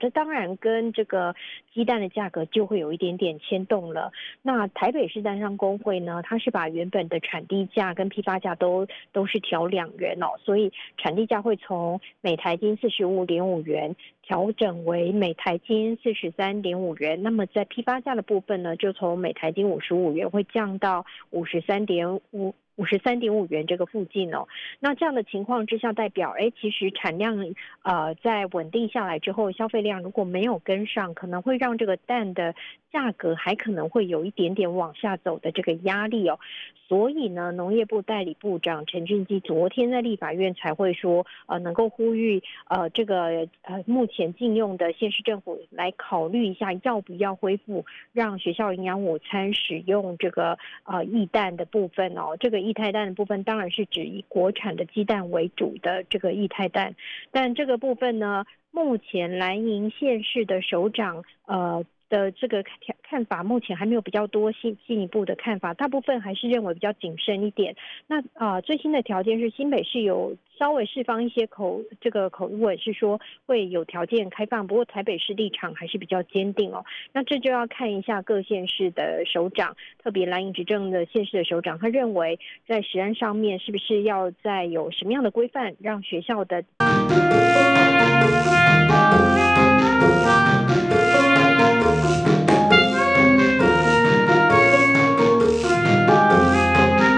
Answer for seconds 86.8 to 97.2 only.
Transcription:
Already playing: grand piano A#3 A#4 A#5, trumpet G4
86.86 upright bass B1, nylon-string guitar D#3 G3 D#4 F4, cowbell, high conga, short guiro
87.08 nylon-string guitar G3 D#4 F4, grand piano F4 F5 F6, trumpet F4, high conga, short guiro
87.31 upright bass A#1, nylon-string guitar F3 A#3 C#4 F4, cowbell, long guiro
87.53 nylon-string guitar A#3 C#4, grand piano C#4 C#5 C#6, high conga
87.76 nylon-string guitar F3 A#3 C#4 F4, cowbell, high conga, short guiro
87.99 upright bass C#2, grand piano A#3 A#4 A#5, nylon-string guitar C#4 F4, cowbell, high conga, short guiro
88.21 upright bass D#2, muted nylon-string guitar stroke, cowbell, high conga, long guiro
88.44 grand piano F4 F5 F6, trumpet F4, high conga
88.55 upright bass A#1
88.66 upright bass D#2, nylon-string guitar D#3 G3 D#4 F4, cowbell, high conga, short guiro
88.88 nylon-string guitar G3 D#4 F4, grand piano G#3 G#4 G#5, trumpet G4, high conga, short guiro
89.11 upright bass F2, nylon-string guitar C3 F3 G#3 C4 G4, grand piano F3 F4 F5, cowbell, long guiro
89.33 nylon-string guitar G#3 C4 G4, high conga
89.37 trumpet G#4
89.55 nylon-string guitar C3 F3 G#3 C4 G4, grand piano C4 C5 C6, cowbell, high conga, short guiro
89.78 upright bass D2, nylon-string guitar G#3 C4 G4, trumpet A#4, high conga, short guiro
90.00 upright bass D#2, grand piano F3 F4 F5, cowbell, high conga, low conga, long guiro
90.23 grand piano A#3 A#4 A#5, trumpet G4, high conga, low conga
90.34 upright bass A#1
90.45 upright bass C2, nylon-string guitar D#3 G3 D#4 F4, cowbell, high conga, short guiro
90.68 nylon-string guitar G3 D#4 F4, grand piano F4 F5 F6, trumpet F4, high conga, short guiro
90.90 upright bass A#1, nylon-string guitar F3 A#3 C#4 F4, cowbell, high conga, long guiro
91.13 nylon-string guitar A#3 C#4 F4, grand piano C#4 C#5 C#6, high conga
91.34 nylon-string guitar F3 A#3 C#4 F4, cowbell, high conga, short guiro
91.57 upright bass A#1, grand piano A#3 A#4 A#5, nylon-string guitar A#3 C#4 F4, cowbell, high conga, short guiro
91.79 upright bass D#2, muted nylon-string guitar stroke, cowbell, high conga, long guiro
92.03 grand piano F4 F5 F6, high conga
92.14 upright bass A#1
92.24 upright bass G2, nylon-string guitar D#3 G3 D#4 F4, cowbell, high bongo, high conga, short guiro
92.47 upright bass F2, nylon-string guitar G3 D#4 F4, grand piano G#3 G#4 G#5, low bongo, high conga, short guiro
92.69 upright bass F2, nylon-string guitar C3 F3 G#3 C4 G4, grand piano F3 F4, trumpet F5, cowbell, long guiro
92.92 nylon-string guitar G#3 C4 G4, trumpet C#5, high conga
93.14 nylon-string guitar C3 F3 G#3 C4 G4, grand piano C4 C5 C6, cowbell, high conga, short guiro
93.37 upright bass D2, nylon-string guitar G#3 C4 G4, trumpet C5, high conga, short guiro
93.59 upright bass D#2, grand piano F3 F4 F5, trumpet A#4, muted nylon-string guitar stroke, cowbell, high conga, low conga, long guiro
93.82 grand piano A#3 A#4 A#5, trumpet A#4, high conga
93.94 upright bass A#1
94.04 upright bass B1, nylon-string guitar D#3 G3 D#4 F4, cowbell, high conga, short guiro
94.27 nylon-string guitar G3 D#4 F4, grand piano F4 F5 F6, trumpet A#4, high conga, short guiro
94.49 upright bass A#1, nylon-string guitar F3 A#3 C#4 F4, trumpet C#5, cowbell, high conga, long guiro
94.72 nylon-string guitar A#3 C#4 F4, grand piano C#4 C#5 C#6, trumpet C#5, high conga
94.93 nylon-string guitar F3 A#3 C#4 F4, cowbell, high conga, short guiro
95.17 upright bass A#1, grand piano A#3 A#4 A#5, nylon-string guitar A#3 C#4 F4, cowbell, high conga, short guiro
95.40 upright bass D#2, muted nylon-string guitar stroke, cowbell, high conga, long guiro
95.63 grand piano F4 F5 F6, trumpet F4, high conga
95.74 upright bass A#1
95.84 upright bass A#1, nylon-string guitar D#3 G3 D#4 F4, cowbell, high conga, short guiro
96.07 nylon-string guitar G3 D#4 F4, grand piano G#3 G#4 G#5, trumpet G4, high conga, short guiro
96.30 upright bass F2, nylon-string guitar C3 F3 G#3 C4 G4, grand piano F3 F4 F5, cowbell, high conga, long guiro
96.53 nylon-string guitar G#3 C4 G4, trumpet G#4, high conga
96.75 nylon-string guitar C3 F3 G#3 C4 G4, grand piano C4 C5 C6, cowbell, high conga, short guiro
96.97 upright bass D2, nylon-string guitar G#3 C4 G4, trumpet A#4, high conga, short guiro

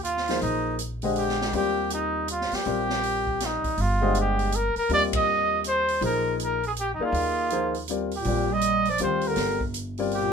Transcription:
Already playing: upright bass D#2
0.04 trumpet F4, closed hi-hat
0.17 snare
0.28 grand piano F3 A#3 D#4 G#4 C5, snare, open hi-hat
0.41 upright bass A#1, trumpet D#4, open hi-hat
0.79 closed hi-hat
1.02 grand piano D3 G#3 G4 C5 D#5, open hi-hat
1.16 trumpet G4, open hi-hat
1.29 snare
1.41 snare
1.53 upright bass D#2, grand piano G3 C4 F4 A#4 D5, trumpet G4, open hi-hat
1.90 trumpet D#4, closed hi-hat
2.28 trumpet F4, closed hi-hat
2.41 snare
2.52 trumpet G4, muted upright bass stroke, snare, open hi-hat
2.65 upright bass A#1, grand piano G3 C4 F4 A#4 D5, open hi-hat
2.90 snare
3.03 open hi-hat
3.27 kick
3.40 snare, closed hi-hat
3.45 trumpet D#4
3.64 muted upright bass stroke, kick, open hi-hat
3.78 upright bass G1, trumpet F4, open hi-hat
4.01 grand piano D3 G#3 G4 C5 D#5
4.15 closed hi-hat
4.20 trumpet G4
4.39 open hi-hat
4.52 trumpet A#4, closed hi-hat
4.76 trumpet A#4, muted upright bass stroke, open hi-hat
4.89 upright bass D#2, grand piano G3 C4 F4 A#4 D#5, open hi-hat
4.94 trumpet D5
5.13 trumpet D#5, kick, ride
5.64 trumpet C5, closed hi-hat
5.88 open hi-hat
6.01 upright bass A#1, grand piano F3 A#3 D#4 G#4 C5, trumpet A#4, open hi-hat
6.40 closed hi-hat
6.44 trumpet A#4
6.63 trumpet G#4, open hi-hat
6.77 trumpet G4, closed hi-hat
6.94 trumpet D#4
6.99 grand piano A#3 D#4 G#4 D5 F5, muted upright bass stroke
7.05 trumpet F4
7.12 upright bass D#2, open hi-hat
7.50 grand piano F3 A#3 D#4 G#4 C5, closed hi-hat
7.74 open hi-hat
7.88 grand piano G3 C4 F4 A#4 D5, closed hi-hat
8.11 bass clarinet A#2, open hi-hat
8.16 trumpet G4
8.24 upright bass A#1, grand piano G3 C4 F4 A#4 D5, open hi-hat
8.51 bass clarinet G3, trumpet D#5
8.61 closed hi-hat
8.85 open hi-hat
8.89 bass clarinet F3, trumpet D5
8.98 upright bass D2, grand piano G3 C4 F4 A#4 C5, closed hi-hat
9.03 bass clarinet D#3, trumpet C5
9.21 open hi-hat
9.27 bass clarinet D3, trumpet A#4
9.36 upright bass G1, snare, open hi-hat
9.60 kick
9.74 closed hi-hat
9.98 grand piano G3 C4 F4 A#4 D5, open hi-hat
10.11 bass clarinet A#2, trumpet G4, open hi-hat

